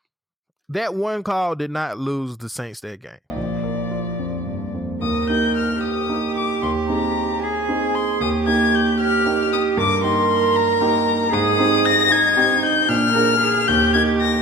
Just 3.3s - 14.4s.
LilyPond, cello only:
\new Staff \with { instrumentName = "Cello" } { \time 6/8 \key ees \major \tempo 4. = 76 f2~ f8 r8 | bes'4. g'4.~ | g'4. aes'4. | g'4. g'4. |
bes'2. | aes'4. ees'4. | d'8 bes'8 aes'8 g'4. | }